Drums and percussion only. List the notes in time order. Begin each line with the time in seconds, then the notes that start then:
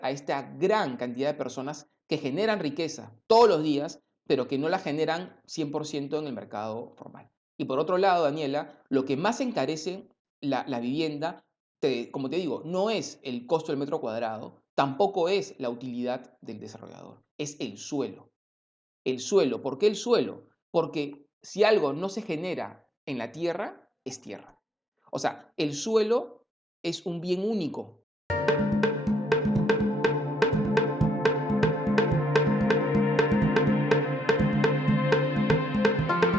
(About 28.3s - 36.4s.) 28.48 cross-stick
28.59 high conga
28.72 high conga
28.83 cross-stick
29.07 high conga
29.32 cross-stick
29.45 high conga
29.55 high conga, low conga
29.69 cross-stick
29.80 high conga
30.04 cross-stick
30.42 cross-stick
30.53 high conga, low conga
30.65 high conga
30.77 cross-stick
31.01 high conga, low conga
31.25 cross-stick
31.50 high conga
31.63 cross-stick, low conga
31.87 high conga
31.98 cross-stick
32.12 low conga
32.36 cross-stick
32.47 high conga
32.61 high conga
32.70 cross-stick
32.95 high conga
33.19 cross-stick
33.32 high conga
33.42 high conga, low conga
33.56 cross-stick
33.67 high conga
33.91 cross-stick
34.29 cross-stick
34.39 high conga, low conga
34.53 high conga
34.64 cross-stick
34.88 high conga, low conga
35.12 cross-stick
35.36 high conga
35.50 cross-stick, low conga
35.75 high conga
35.85 cross-stick
35.99 low conga
36.22 cross-stick
36.34 high conga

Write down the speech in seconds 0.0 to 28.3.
a esta gran cantidad de personas que generan riqueza todos los días, pero que no la generan 100% en el mercado formal. Y por otro lado, Daniela, lo que más encarece la, vivienda, como te digo, no es el costo del metro cuadrado, tampoco es la utilidad del desarrollador, es el suelo. El suelo, ¿por qué el suelo? Porque si algo no se genera en la tierra, es tierra. O sea, el suelo es un bien único,